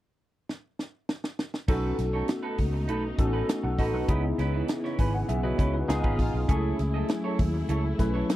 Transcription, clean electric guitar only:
1.68 1.96 D#4 medium
1.68 1.96 A4 medium
1.68 1.96 B4 loud
1.98 muted clean electric guitar stroke soft
2.13 2.27 D#4 medium
2.13 2.27 A4 medium
2.13 2.26 C#5 medium
2.28 muted clean electric guitar stroke soft
2.43 2.57 D#4 medium
2.43 2.58 A4 medium
2.43 2.58 B4 medium
2.58 muted clean electric guitar stroke soft
2.73 muted clean electric guitar stroke soft
2.88 3.05 D#4 medium
2.88 3.03 A4 medium
2.88 3.02 B4 medium
3.03 muted clean electric guitar stroke soft
3.18 muted clean electric guitar stroke soft
3.33 3.47 D#4 soft
3.33 3.47 A4 soft
3.33 3.46 B4 medium
3.48 muted clean electric guitar stroke soft
3.63 muted clean electric guitar stroke soft
3.78 3.94 D#4 medium
3.78 3.93 A4 medium
3.78 3.92 B4 medium
3.93 4.07 D#4 soft
3.93 4.07 A4 soft
3.93 4.07 B4 medium
4.08 4.25 C#4 medium
4.08 4.23 E4 medium
4.08 4.22 B4 medium
4.24 muted clean electric guitar stroke soft
4.38 4.52 C#4 medium
4.38 4.52 E4 medium
4.38 4.52 B4 medium
4.54 4.67 C#4 soft
4.54 4.67 E4 medium
4.54 4.67 B4 medium
4.69 muted clean electric guitar stroke soft
4.84 4.97 C#4 soft
4.84 4.97 E4 medium
4.84 4.97 C#5 medium
4.99 5.16 C#4 medium
4.99 5.13 E4 medium
4.99 5.12 B4 medium
5.13 muted clean electric guitar stroke soft
5.29 muted clean electric guitar stroke soft
5.43 5.57 C#4 soft
5.43 5.57 E4 soft
5.43 5.57 B4 medium
5.58 5.75 C#4 medium
5.58 5.73 E4 loud
5.58 5.72 B4 medium
5.74 muted clean electric guitar stroke soft
5.88 muted clean electric guitar stroke soft
6.04 6.17 C#4 medium
6.04 6.18 F4 medium
6.04 6.18 B4 medium
6.18 muted clean electric guitar stroke soft
6.34 muted clean electric guitar stroke soft
6.49 6.76 E4 medium
6.49 6.77 A4 medium
6.49 6.77 C#5 medium
6.79 muted clean electric guitar stroke soft
6.94 7.08 E4 medium
6.94 7.08 A4 medium
6.94 7.07 D#5 medium
7.09 muted clean electric guitar stroke soft
7.24 7.38 E4 medium
7.24 7.39 A4 medium
7.24 7.39 C#5 medium
7.39 muted clean electric guitar stroke soft
7.54 muted clean electric guitar stroke soft
7.69 7.86 E4 medium
7.69 7.83 A4 medium
7.69 7.83 C#5 medium
7.84 muted clean electric guitar stroke soft
7.99 muted clean electric guitar stroke soft
8.14 8.28 E4 medium
8.14 8.28 A4 medium
8.14 8.27 C#5 medium
8.29 muted clean electric guitar stroke soft

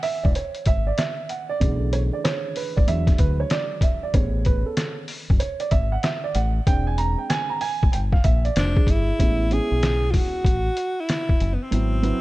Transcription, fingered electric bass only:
0.25 0.33 E1 loud
0.67 0.91 G#1 medium
1.61 2.09 B1 loud
2.78 2.86 A1 loud
2.88 3.12 E2 loud
3.19 3.43 D2 loud
4.14 4.62 A1 loud
5.30 5.38 F#1 loud
5.72 5.96 G#1 loud
6.35 6.59 A1 loud
6.67 7.15 E1 loud
7.83 7.91 G#1 loud
7.93 8.17 G1 medium
8.25 8.49 A#1 loud
8.57 8.80 F1 loud
8.87 9.11 G1 loud
9.20 9.59 A1 loud
9.72 10.19 B1 medium
10.45 10.69 A1 medium
11.41 11.56 F#1 medium
11.72 12.11 G#1 medium

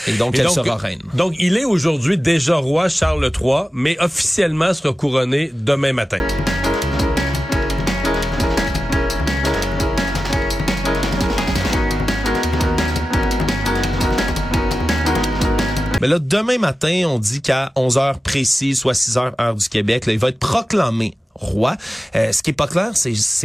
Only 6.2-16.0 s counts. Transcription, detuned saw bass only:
6.20 6.72 F#1 loud
6.82 7.42 C#2 medium
7.52 8.03 F#1 loud
8.05 9.18 E1 medium
9.19 9.53 C#2 medium
9.54 10.49 F#1 medium
10.50 11.54 F#1 medium
11.56 11.66 F#2 medium
11.65 11.72 G#1 medium
11.73 12.34 G#1 loud
12.43 13.04 D#2 medium
13.13 13.65 G#1 medium
13.66 14.79 F#1 medium
14.81 15.14 D#2 medium
15.16 15.98 G#1 medium

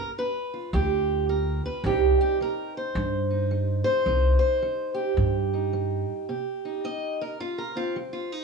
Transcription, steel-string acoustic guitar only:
0.00 0.13 G2 medium
0.18 0.70 G3 medium
0.18 0.73 B4 medium
0.54 1.82 F4 soft
0.73 1.25 D3 medium
0.73 1.29 G4 medium
1.29 1.80 G3 medium
1.29 1.64 A#4 medium
1.66 1.85 B4 medium
1.84 2.36 C3 medium
1.84 2.40 G3 soft
1.84 5.35 C4 soft
1.84 3.30 D#4 soft
1.84 2.20 G4 medium
2.21 2.41 G4 medium
2.41 2.92 G3 medium
2.41 2.76 A#4 medium
2.77 3.83 C5 medium
2.95 3.47 G2 medium
3.30 4.08 D#4 soft
3.51 4.02 G3 medium
3.84 4.38 C5 loud
4.08 4.59 C3 medium
4.08 5.52 D#4 soft
4.39 4.94 C5 medium
4.62 5.14 G3 medium
4.94 6.28 G4 medium
5.17 5.69 G2 medium
5.54 6.27 D#4 soft
5.73 6.25 G3 medium
6.29 6.80 C3 medium
6.29 7.21 G4 soft
6.65 7.40 D#4 soft
6.84 7.36 G3 medium
6.84 7.21 D#5 medium
7.21 7.40 A#4 medium
7.40 7.91 G2 medium
7.40 7.59 F4 medium
7.58 7.77 A#4 medium
7.75 8.43 C4 soft
7.75 7.95 F4 medium
7.96 8.43 G3 medium
8.13 8.32 F4 medium
8.32 8.43 D#4 medium

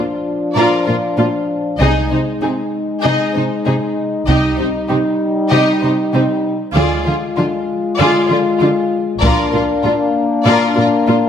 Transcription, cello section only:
0.56 0.64 A#2 soft
0.88 0.96 A#2 soft
1.18 1.26 A#2 soft
1.80 1.88 C3 soft
2.11 2.19 C3 soft
2.42 2.50 C3 soft
3.04 3.12 C3 soft
3.35 3.43 C3 soft
3.66 3.74 C3 soft
4.29 4.37 C3 medium
4.59 4.67 C3 soft
4.90 4.98 C3 soft
5.52 5.60 C3 medium
5.83 5.91 C3 soft
6.14 6.22 C3 soft
6.75 6.83 D3 medium
7.06 7.14 D3 soft
7.38 7.46 D3 soft
8.00 8.08 D3 medium
8.30 8.38 D3 soft
8.61 8.69 D3 soft
9.23 9.31 A#2 medium
9.53 9.61 A#2 soft
9.84 9.92 A#2 soft
10.46 10.54 A#2 medium
10.77 10.85 A#2 soft
11.08 11.16 A#2 soft

